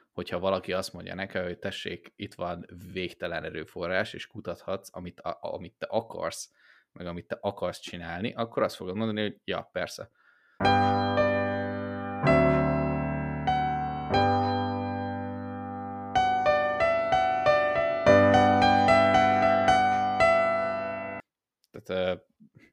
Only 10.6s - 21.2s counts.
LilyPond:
<<
  \new Staff \with { instrumentName = "Grand piano" } { \time 6/8 \key g \major \tempo 4. = 35 g''8 d''4 e''4 fis''8 | g''4. fis''16 d''16 e''16 fis''16 d''16 e''16 | d''16 fis''16 g''16 e''16 fis''16 e''16 fis''8 e''4 | }
  \new Staff \with { instrumentName = "Grand piano" } { \time 6/8 \key g \major <g, g b d'>4. <d, fis c' d'>4. | <g, g b d'>2. | <g, g b d'>2. | }
>>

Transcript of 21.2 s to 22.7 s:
Tehát